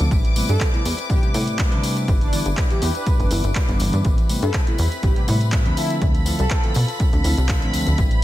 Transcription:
Already playing: A3 C4 D4 D6
0.00 D2 F4 A4, tambourine
0.11 A1 G3 C4 E4 B4, kick, closed hi-hat, tambourine
0.25 closed hi-hat, tambourine
0.35 C3 G3 A3 B3 C4 E4 B4, open hi-hat, tambourine
0.49 G2 A4, closed hi-hat, tambourine
0.60 G3 C4 E4 B4, kick, clap, closed hi-hat, tambourine
0.73 C3 G3 A3 B3 E4, closed hi-hat, tambourine
0.85 E2 G3 C4 E4 B4, open hi-hat, tambourine
0.98 C4 E4 B4, closed hi-hat, tambourine
1.09 A1 G3 E4 G4 B4, kick, closed hi-hat, tambourine
1.22 A2 C3 G3 A3 B3 C4 D4 E4 B4, closed hi-hat, tambourine
1.34 A2 C3 G3 A3 B3 C4 E4 B4, open hi-hat, tambourine
1.48 closed hi-hat, tambourine
1.59 G3 C4 E4 B4, kick, clap, closed hi-hat, tambourine
1.71 D2 C3 G3 A3 D4 B4, closed hi-hat, tambourine
1.83 open hi-hat, tambourine
1.96 C4 E4 B4, closed hi-hat, tambourine
2.08 G1 G3 D4 E4 B4, kick, closed hi-hat, tambourine
2.21 D4, closed hi-hat, tambourine
2.32 D3 E3 G3 B3 D4 E4 B4, open hi-hat, tambourine
2.45 G1, closed hi-hat, tambourine
2.57 G3 D4 E4 B4, kick, clap, closed hi-hat, tambourine
2.70 D3 E3 G3 B3 E4 G4, closed hi-hat, tambourine
2.81 E2 G3 D4 E4 B4, open hi-hat, tambourine
2.94 D4 E4 B4, closed hi-hat, tambourine
3.06 G3 D4 E4 B4, kick, closed hi-hat, tambourine
3.19 G1 D3 E3 G3 B3 D4 E4 B4, closed hi-hat, tambourine
3.31 G1 D3 E3 G3 B3 D4 E4 B4, open hi-hat, tambourine
3.44 G1, closed hi-hat, tambourine
3.55 G3 D4 E4 B4, kick, clap, closed hi-hat, tambourine
3.68 G1 D3 E3 G3 B3 D4, closed hi-hat, tambourine
3.80 G1, open hi-hat, tambourine
3.92 G2 D4 E4 B4, closed hi-hat, tambourine
4.04 A1 G3 C4 E4 B4 B5, kick, closed hi-hat, tambourine
4.18 closed hi-hat, tambourine
4.28 C3 G3 A3 B3 C4 E4 B4, open hi-hat, tambourine
4.42 G2 A4, closed hi-hat, tambourine
4.53 G3 C4 B4, kick, clap, closed hi-hat, tambourine
4.67 C3 G3 A3 B3 E4, closed hi-hat, tambourine
4.78 E2 G3 C4 E4 B4, open hi-hat, tambourine
4.90 C4 E4 B4, closed hi-hat, tambourine
5.02 A1 G3 E4 G4 B4, kick, closed hi-hat, tambourine
5.15 A2 C3 G3 A3 B3 C4 D4 E4 B4, closed hi-hat, tambourine
5.27 A2 C3 G3 A3 B3 C4 E4 B4, open hi-hat, tambourine
5.40 closed hi-hat, tambourine
5.52 G3 C4 E4 B4, kick, clap, closed hi-hat, tambourine
5.65 D2 D3 F3 A3 C4 D4, closed hi-hat, tambourine
5.76 C4 E4 F4 A4, open hi-hat, tambourine
5.90 closed hi-hat, tambourine
6.01 D2, kick, closed hi-hat, tambourine
6.15 closed hi-hat, tambourine
6.25 D3 F3 A3 C4 E4 F4 A4, open hi-hat, tambourine
6.39 C2 A4, closed hi-hat, tambourine
6.50 C4 F4 A4, kick, clap, closed hi-hat, tambourine
6.64 D3 F3 A3 C4 E4, closed hi-hat, tambourine
6.74 B2 C4 F4 A4, open hi-hat, tambourine
6.88 F4 A4, closed hi-hat, tambourine
6.99 C4 F4 A4, kick, closed hi-hat, tambourine
7.12 D2 D3 F3 A3 C4 D4 F4 A4, closed hi-hat, tambourine
7.24 D2 D3 F3 A3 C4 E4 F4 A4, open hi-hat, tambourine
7.37 C2, closed hi-hat, tambourine
7.48 C4 F4 A4, kick, clap, closed hi-hat, tambourine
7.62 A1 D3 F3 A3 C4 D4, closed hi-hat, tambourine
7.74 D2, open hi-hat, tambourine
7.86 D2 F4 A4, closed hi-hat, tambourine
7.98 A1 G3 C4 E4 B4, kick, closed hi-hat, tambourine
8.11 closed hi-hat, tambourine

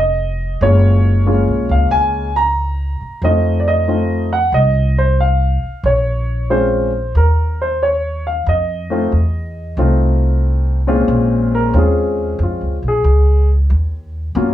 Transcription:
Already playing: F1 D#5
0.61 F#1 G#3 A#3 C#4 F4 C#5
1.26 G#3 A#3 C#4 F4
1.48 A#1
1.69 C#2 F5
1.91 C#2 G#5
2.36 A#5
3.01 muted upright bass stroke
3.22 F2 A3 C4 D#4 F4 D#5
3.60 D5
3.68 D#5
3.88 A3 C4 D#4 F4
4.33 F#5
4.52 C2 D#5
4.98 C5
5.20 F5
5.63 muted upright bass stroke
5.83 A#1 C#5
6.50 G#3 C4 C#4 F4 C5
7.15 D#2 A#4
7.62 C5
7.83 C#5
8.27 F5
8.46 F2 D#5
8.90 A3 C4 D#4 F4
9.12 E2
9.77 C2 A3 C4 D#4 F4
10.87 A#2 G#3 C4 C#4 F4
11.08 A#1
11.55 A#4
11.74 D#2 G#3 C4 C#4 F4
11.78 G#4
12.39 F2
12.43 F4
12.61 C#2
12.83 A#1
12.88 G#4
13.04 C#2
13.70 D#2
14.35 F#2 F#3 A#3 C#4 F4

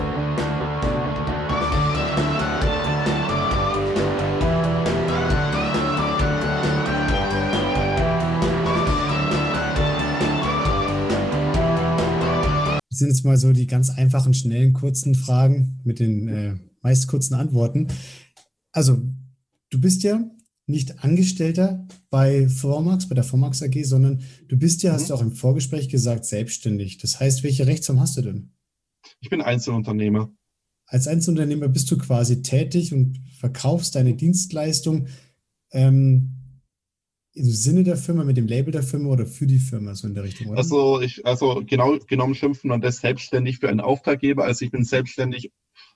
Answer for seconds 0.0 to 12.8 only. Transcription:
Already playing: D3 A3 D4 F#4 A4 B4
0.13 D2 D3 A3 D4 F#4 A4 D5
0.17 F#4
0.36 D2 D3 A3 D4 F#4 A4 D5, snare, closed hi-hat
0.60 D2 D3 A3 D4 F#4 A4 D5
0.82 B2 D3 A3 D4 F#4 A4 D5, kick, snare
0.93 high tom
1.05 D2 D3 A3 D4 F#4
1.16 kick
1.27 D2 D3 A3 D4 F#4 A4 D5, kick
1.49 D2 D3 A3 D4 F#4 A4 D5, floor tom
1.61 snare
1.72 D2 D3 F#3 A3 D4 F#4 A4 D5, kick, crash
1.95 D2 F#3 D4 F#4 A4 D5 E5, ride
2.06 snare
2.17 D2 D3 A3 D4 F#4 A4 E5, snare, ride
2.28 snare
2.39 D2 D3 F#3 A3 D4 F#4 A4 D5 F#5, snare, ride
2.61 D2 D3 A3 D4 F#4 A4 D5 A5, kick, ride
2.84 D2 D3 D4 F#4 A4 D5, ride
3.06 D2 D3 F#3 A3 D4 F#4 A4 D5, snare, ride
3.29 F#1 D3 A3 D4 F#4 A4 D5 E5, ride
3.50 G1 G2 D3 G3 B3 D4 G4 B4 D5, kick, ride
3.73 G1 G3 D4 G4 B4, ride
3.85 snare
3.96 G1 G2 D3 G3 B3 D4 G4 B4 D5, snare, ride
4.17 G1 G2 D3 G3 B3 D4 G4 B4 D5, ride
4.40 E1 E2 B2 E3 G3 B3 E4 G4 B4 E5, kick, ride
4.62 E1 E3 E4 G4 B4 D5, ride
4.85 E1 E2 B2 E3 G3 E4 G4 B4 E5, snare, ride
5.08 E1 E2 B2 E3 G3 B3 E4 G4 B4 F#5 G5, ride
5.29 D2 D3 F#3 A3 D4 F#4 A4 D5, kick, ride
5.52 D2 F#3 D4 F#4 A4 D5 E5, ride
5.63 snare
5.74 D2 D3 A3 D4 F#4 A4 C#5, snare, ride
5.85 snare
5.97 D2 D3 F#3 A3 D4 F#4 A4 D5, ride
6.19 D2 D3 A3 D4 F#4 A4 D5 F#5, kick, ride
6.41 D2 D3 D4 F#4 A4 D5, ride
6.63 D2 D3 F#3 A3 D4 F#4 D5, snare, ride
6.86 D2 D3 A3 D4 F#4 A4 D5 G5, ride
7.08 G1 G2 D3 G3 B3 D4 G4 B4 D5, kick, ride
7.30 G1 G3 D4 G4 B4 C#5, ride
7.53 G1 G2 D3 G3 B3 D4 G4 B4 C#5, snare, ride
7.75 G1 G2 D3 G3 B3 D4 G4 B4 D5, kick, ride
7.97 E1 E2 B2 E3 G3 B3 E4 G4 B4 E5, kick, ride
8.20 E1 E3 E4 G4 B4 E5, ride
8.41 E1 E2 B2 E3 G3 E4 G4 B4 E5, kick, snare, ride
8.65 E1 E2 B2 E3 G3 B3 E4 G4 B4 D5 E5, snare
8.75 snare
8.87 D2 D3 F#3 A3 D4 F#4 A4 D5, kick, crash, splash
9.09 D2 F#3 D4 F#4 A4 C#5 E5, ride
9.31 D2 D3 A3 D4 F#4 A4 D5 E5, snare, ride
9.43 snare
9.54 D2 D3 F#3 A3 D4 F#4 A4 D5 F#5, snare, ride
9.76 D2 D3 A3 D4 F#4 A4 D5 A5, kick, ride
9.98 D2 D3 D4 F#4 A4, ride
10.20 D2 D3 F#3 A3 D4 F#4 A4 E5, snare, ride
10.42 D2 D3 A3 D4 A4 B4 D5, ride
10.65 G1 G2 D3 G3 B3 D4 G4 B4 D5, kick, ride
10.87 G1 G3 D4 G4 B4 D5, ride
11.09 G1 G2 D3 G3 B3 D4 G4 B4 D5, snare, ride
11.32 D2 G2 D3 G3 B3 D4 G4 B4 D5, ride
11.54 E1 E2 B2 E3 G3 B3 E4 G4 B4 E5, kick, ride
11.76 E1 E3 E4 G4 B4 F#5, ride
11.98 E1 E2 B2 E3 G3 E4 G4 B4 F#5, snare, ride
12.21 E1 E2 B2 E3 G3 B3 E4 G4 B4 D5 E5, ride
12.43 D2 D3 F#3 A3 D4 F#4 A4 D5, kick, ride
12.65 D2 F#3 D4 F#4 A4 D5 E5, ride
12.76 snare

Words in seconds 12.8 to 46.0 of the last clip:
Das sind jetzt mal so die ganz einfachen, schnellen, kurzen Fragen mit den äh, meist kurzen Antworten. Also, du bist ja nicht Angestellter bei Formax, bei der Formax AG, sondern du bist ja, mhm. hast du auch im Vorgespräch gesagt, selbstständig. Das heißt, welche Rechtsform hast du denn? Ich bin Einzelunternehmer. Als Einzelunternehmer bist du quasi tätig und verkaufst deine Dienstleistung ähm, im Sinne der Firma, mit dem Label der Firma oder für die Firma, so in der Richtung, oder? Also, ich, also genau genommen schimpfen und das selbstständig für einen Auftraggeber. Also ich bin selbstständig